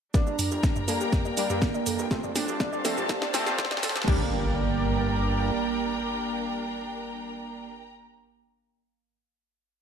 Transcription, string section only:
0.14 2.86 D4 medium
0.26 2.11 A#5 medium
0.34 2.11 A#4 medium
0.52 2.84 G5 medium
2.11 4.08 C4 medium
2.23 4.08 A4 medium
2.56 4.08 F5 medium
2.56 4.08 A5 medium
4.08 7.68 D4 medium
4.15 7.75 A#4 medium
4.23 7.83 G5 medium
4.30 7.90 A#5 medium

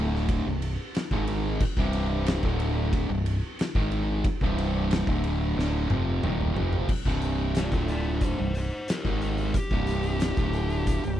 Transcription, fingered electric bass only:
0.00 0.42 D1 loud
0.46 0.77 C1 medium
1.11 1.58 G#1 loud
1.77 2.39 C1 medium
2.44 3.06 D1 loud
3.10 3.41 C1 medium
3.75 4.21 G#1 medium
4.42 5.04 C1 loud
5.08 5.54 D1 medium
5.57 5.88 D1 medium
5.90 6.21 F1 loud
6.23 6.54 D#1 loud
6.56 6.87 F1 loud
7.05 7.68 C1 medium
7.72 8.35 D1 loud
8.39 8.70 C1 medium
9.05 9.51 G#1 medium
9.71 10.33 C1 loud
10.37 10.99 D1 medium
11.05 11.19 C1 medium

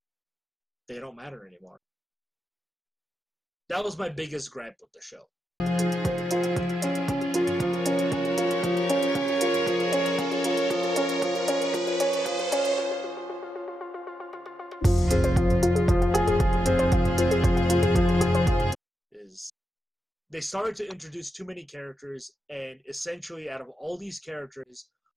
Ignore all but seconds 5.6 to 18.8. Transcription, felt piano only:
5.60 5.79 F3 loud
5.60 6.60 C4 medium
5.60 6.31 F4 medium
5.60 6.59 G#4 medium
5.79 6.04 F3 medium
6.05 6.30 C5 medium
6.31 6.56 F4 medium
6.58 6.82 F3 medium
6.84 7.08 C#4 medium
7.09 7.34 C#4 medium
7.35 7.59 F4 medium
7.61 7.85 F3 medium
7.86 8.10 C#4 medium
8.12 8.37 C#4 medium
8.38 8.62 F4 medium
8.63 8.88 F3 medium
8.89 9.13 C#4 medium
9.15 9.40 C#4 medium
9.42 9.66 F4 medium
9.67 9.92 F3 medium
9.93 10.18 C#4 medium
10.19 10.44 C#4 medium
10.45 10.69 F4 medium
10.71 10.95 F3 medium
10.97 11.21 C#4 medium
11.22 11.47 F3 medium
11.49 11.72 C#4 medium
11.74 11.99 F3 medium
12.00 12.24 C#4 medium
12.26 12.51 F3 medium
12.52 12.76 C#4 medium
14.85 15.09 F3 medium
15.10 15.25 C4 medium
15.37 15.52 F3 medium
15.63 15.87 F4 medium
15.88 16.13 F3 loud
16.14 16.39 G#4 loud
16.40 16.65 F3 medium
16.66 16.91 C4 loud
16.92 17.16 F3 medium
17.19 17.33 C4 medium
17.44 17.59 F3 medium
17.70 17.94 F4 medium
17.95 18.20 F3 loud
18.21 18.46 G#4 medium
18.47 18.72 F3 medium
18.72 18.75 C4 loud

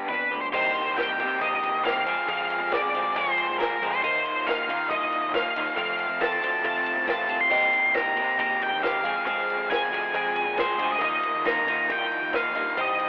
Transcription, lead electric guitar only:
0.09 0.41 B4 medium
0.41 0.46 C5 medium
0.53 0.98 C5 loud
0.96 1.42 G5 medium
1.42 1.82 D#5 medium
1.85 2.27 F5 medium
2.29 2.73 F5 loud
2.74 3.18 D5 medium
3.17 3.59 C5 medium
3.59 3.91 A#4 loud
3.92 4.01 C5 medium
4.03 4.48 C5 medium
4.47 4.89 F5 medium
4.90 5.31 D#5 loud
5.34 5.76 F5 medium
5.77 6.22 F5 loud
6.21 6.65 A5 loud
6.66 7.06 A5 loud
7.10 7.40 A5 loud
7.41 7.95 C6 loud
7.95 8.39 A#5 loud
8.41 8.63 A#5 loud
8.62 8.83 G5 medium
8.83 9.25 F5 loud
9.26 9.67 F5 loud
9.70 10.60 G#5 loud
10.60 10.92 C5 loud
10.92 11.01 D#5 medium
11.02 11.47 D#5 loud
11.46 11.91 A#5 loud
11.92 12.35 G5 loud
12.36 12.79 F5 medium
12.81 13.08 D#5 medium

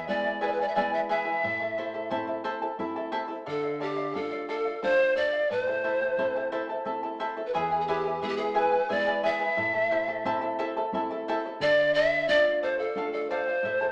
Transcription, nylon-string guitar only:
0.08 0.62 G#3 soft
0.08 0.62 B3 soft
0.08 0.63 E4 soft
0.76 1.30 G#3 soft
0.76 1.31 B3 soft
0.76 1.31 E4 soft
1.44 2.09 A2 medium
2.11 2.65 A3 soft
2.11 2.66 C4 soft
2.11 2.66 E4 soft
2.78 3.33 A3 soft
2.78 3.33 C4 soft
2.78 3.34 E4 soft
3.47 4.13 D3 medium
4.15 4.69 A3 soft
4.15 4.70 D4 soft
4.15 4.70 F4 medium
4.83 5.37 A3 soft
4.83 5.37 D4 soft
4.83 5.37 F4 soft
5.51 6.16 A2 medium
6.18 6.72 A3 soft
6.18 6.72 C4 soft
6.18 6.73 E4 medium
6.85 7.40 A3 soft
6.85 7.40 C4 soft
6.85 7.41 E4 soft
7.54 8.20 E2 medium
8.22 8.76 G#3 soft
8.22 8.76 B3 soft
8.22 8.76 E4 soft
8.90 9.44 G#3 soft
8.90 9.44 B3 soft
8.90 9.44 E4 soft
9.57 10.23 A2 medium
10.25 10.79 A3 soft
10.25 10.79 C4 soft
10.25 10.79 E4 medium
10.92 11.47 A3 soft
10.92 11.47 C4 soft
10.92 11.47 E4 soft
11.60 12.26 D3 medium
12.28 12.82 A3 medium
12.28 12.82 D4 soft
12.28 12.82 F4 medium
12.95 13.50 A3 soft
12.95 13.50 D4 soft
12.95 13.50 F4 soft
13.63 13.91 A2 medium

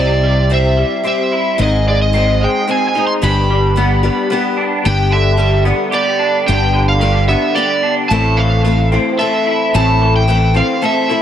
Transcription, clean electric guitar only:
0.00 1.33 C3 medium
0.00 0.51 C4 medium
0.23 0.76 G3 medium
0.51 1.03 C4 medium
0.77 1.59 G3 medium
1.04 1.59 C4 medium
1.32 1.60 E4 medium
1.60 2.96 G#2 medium
1.87 2.40 G#3 medium
2.14 2.66 C4 medium
2.41 3.23 G#3 medium
2.68 3.22 C4 medium
2.95 3.23 D#4 medium
3.22 4.58 G2 medium
3.50 4.02 G3 medium
3.77 4.29 B3 medium
4.04 4.85 G3 medium
4.31 4.85 B3 medium
4.57 4.85 D4 medium
4.84 6.20 G2 medium
5.11 6.47 D3 medium
5.38 6.74 G3 medium
5.64 7.01 B3 medium
5.91 7.28 G4 medium
6.19 7.55 D4 medium
6.46 7.82 G2 medium
6.73 8.10 D3 medium
7.00 8.09 G3 medium
7.28 8.10 B3 medium
7.55 8.10 G4 medium
7.83 8.10 D4 medium
8.11 9.47 A2 medium
8.37 8.62 E3 medium
8.63 10.00 E3 medium
8.92 10.28 C4 medium
9.18 10.55 A4 medium
9.46 10.83 E4 medium
9.74 11.10 A2 medium
10.02 10.27 E3 medium
10.28 11.22 E3 medium
10.55 11.22 C4 medium
10.82 11.22 A4 medium
11.09 11.22 E4 medium

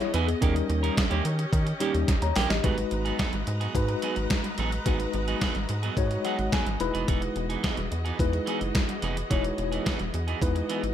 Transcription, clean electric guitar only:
0.00 muted clean electric guitar stroke medium
0.14 0.29 E3 medium
0.14 0.28 B3 medium
0.14 0.27 D#4 medium
0.14 0.27 G#4 loud
0.28 muted clean electric guitar stroke medium
0.42 0.57 D#3 medium
0.42 0.56 A#3 medium
0.42 0.55 C#4 medium
0.42 0.54 G4 medium
0.56 muted clean electric guitar stroke soft
0.70 muted clean electric guitar stroke soft
0.83 0.96 D#3 medium
0.83 0.95 A#3 medium
0.83 0.95 C#4 medium
0.83 0.95 A#4 medium
0.97 muted clean electric guitar stroke medium
1.11 1.24 D#3 medium
1.11 1.24 A#3 medium
1.11 1.25 C#4 medium
1.11 1.25 G4 medium
1.25 muted clean electric guitar stroke soft
1.39 muted clean electric guitar stroke soft
1.67 muted clean electric guitar stroke medium
1.80 1.95 D#3 medium
1.80 1.95 A#3 medium
1.80 1.94 C#4 medium
1.80 1.93 G4 medium
1.94 muted clean electric guitar stroke soft
2.08 muted clean electric guitar stroke soft
2.22 muted clean electric guitar stroke soft
2.36 2.51 D#3 medium
2.36 2.50 A#3 medium
2.36 2.50 C#4 medium
2.36 2.49 G4 medium
2.50 muted clean electric guitar stroke soft
2.64 2.79 F#3 medium
2.64 2.78 B3 loud
2.64 2.77 D#4 medium
2.64 2.76 G#4 loud
2.78 muted clean electric guitar stroke soft
2.91 muted clean electric guitar stroke soft
3.05 3.17 F#3 soft
3.05 3.18 B3 medium
3.05 3.17 D#4 medium
3.05 3.17 G#4 medium
3.19 3.34 F#3 loud
3.19 3.33 B3 medium
3.19 3.33 D#4 loud
3.19 3.32 G#4 medium
3.33 muted clean electric guitar stroke soft
3.47 muted clean electric guitar stroke soft
3.61 3.73 F#3 medium
3.61 3.73 B3 soft
3.61 3.73 D#4 medium
3.61 3.72 G#4 medium
3.89 muted clean electric guitar stroke soft
4.02 4.17 F#3 medium
4.02 4.17 B3 medium
4.02 4.16 D#4 medium
4.02 4.15 G#4 medium
4.16 muted clean electric guitar stroke soft
4.31 muted clean electric guitar stroke soft
4.44 muted clean electric guitar stroke soft
4.58 4.73 F#3 medium
4.58 4.72 B3 medium
4.58 4.71 D#4 medium
4.58 4.71 G#4 medium
4.72 muted clean electric guitar stroke medium
4.86 5.01 F#3 medium
4.86 5.00 B3 medium
4.86 4.99 D#4 medium
4.86 4.99 G#4 medium
5.00 muted clean electric guitar stroke soft
5.14 muted clean electric guitar stroke soft
5.28 5.40 F#3 soft
5.28 5.40 B3 medium
5.28 5.40 D#4 medium
5.28 5.39 G#4 medium
5.42 5.57 F#3 medium
5.42 5.55 B3 medium
5.42 5.55 D#4 medium
5.42 5.54 G#4 medium
5.55 muted clean electric guitar stroke soft
5.69 muted clean electric guitar stroke soft
5.83 5.96 F#3 medium
5.83 5.95 B3 medium
5.83 5.95 D#4 medium
5.83 5.95 G#4 medium
6.11 muted clean electric guitar stroke soft
6.25 6.40 F#3 medium
6.25 6.39 B3 medium
6.25 6.38 D#4 medium
6.25 6.38 G#4 medium
6.39 muted clean electric guitar stroke soft
6.52 6.67 F#3 medium
6.52 6.67 B3 medium
6.52 6.66 D#4 medium
6.52 6.65 G#4 loud
6.66 muted clean electric guitar stroke soft
6.80 muted clean electric guitar stroke soft
6.94 7.07 E3 medium
6.94 7.06 B3 medium
6.94 7.06 D#4 medium
6.94 7.06 G#4 medium
7.08 7.23 E3 medium
7.08 7.22 B3 medium
7.08 7.22 D#4 medium
7.08 7.21 G#4 medium
7.22 muted clean electric guitar stroke soft
7.36 muted clean electric guitar stroke soft
7.50 7.62 E3 soft
7.50 7.62 B3 soft
7.50 7.62 D#4 soft
7.50 7.61 G#4 medium
7.63 7.78 E3 medium
7.63 7.77 B3 medium
7.63 7.77 D#4 medium
7.63 7.76 G#4 loud
7.77 muted clean electric guitar stroke medium
7.91 muted clean electric guitar stroke soft
8.05 8.18 E3 medium
8.05 8.17 B3 medium
8.05 8.17 D#4 medium
8.05 8.17 G#4 medium
8.33 muted clean electric guitar stroke soft
8.46 8.62 E3 medium
8.46 8.61 B3 medium
8.46 8.60 D#4 medium
8.46 8.59 G#4 medium
8.61 muted clean electric guitar stroke soft
8.75 muted clean electric guitar stroke soft
8.89 muted clean electric guitar stroke soft
9.02 9.17 E3 medium
9.02 9.17 B3 medium
9.02 9.16 D#4 medium
9.02 9.15 G#4 medium
9.17 muted clean electric guitar stroke medium
9.30 9.45 E3 medium
9.30 9.44 B3 medium
9.30 9.44 D#4 medium
9.30 9.43 G#4 medium
9.44 muted clean electric guitar stroke soft
9.58 muted clean electric guitar stroke soft
9.72 9.85 E3 soft
9.72 9.84 B3 soft
9.72 9.84 D#4 medium
9.72 9.84 G#4 soft
9.86 10.01 E3 medium
9.86 10.00 B3 medium
9.86 9.99 D#4 medium
9.86 9.98 G#4 medium
10.00 muted clean electric guitar stroke soft
10.14 muted clean electric guitar stroke soft
10.28 10.40 E3 medium
10.28 10.40 B3 medium
10.28 10.40 D#4 medium
10.28 10.39 G#4 medium
10.55 muted clean electric guitar stroke soft
10.69 10.84 E3 medium
10.69 10.83 B3 medium
10.69 10.83 D#4 medium
10.69 10.82 G#4 medium
10.83 muted clean electric guitar stroke soft

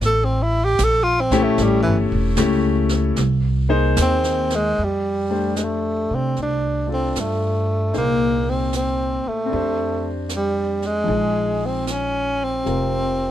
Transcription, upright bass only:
0.00 0.76 A1 medium
0.79 1.55 A#1 medium
1.58 1.86 A1 medium
1.86 2.11 G1 medium
2.12 2.36 E1 medium
2.38 3.14 C#2 loud
3.18 3.95 C2 medium
3.98 4.75 D#2 medium
4.78 6.06 F2 medium
6.10 6.35 C3 soft
6.37 7.11 C2 medium
7.16 7.90 G2 medium
7.95 9.21 C2 medium
9.26 muted upright bass stroke soft
9.53 11.05 F2 medium
11.08 12.61 A#1 medium
12.66 13.30 F1 medium

